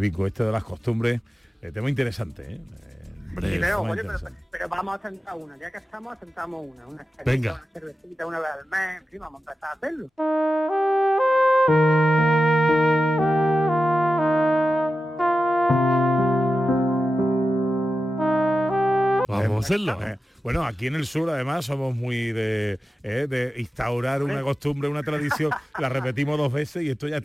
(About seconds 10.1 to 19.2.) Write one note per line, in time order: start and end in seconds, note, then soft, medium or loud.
10.19 10.71 D#4 medium
10.69 11.21 G4 medium
11.19 11.70 C5 medium
11.68 12.67 D#3 medium
11.68 13.20 A#4 medium
12.18 13.17 A#3 soft
12.69 14.64 D#3 soft
13.18 15.14 A#3 soft
13.18 13.70 G4 medium
13.69 14.20 F4 medium
14.19 14.91 D#4 medium
15.19 17.14 F4 medium
15.69 19.25 C3 medium
16.18 17.17 G3 soft
16.68 18.64 C4 soft
17.19 19.14 G3 soft
18.19 18.72 D#4 medium
18.70 19.22 G4 medium
19.20 19.25 C5 medium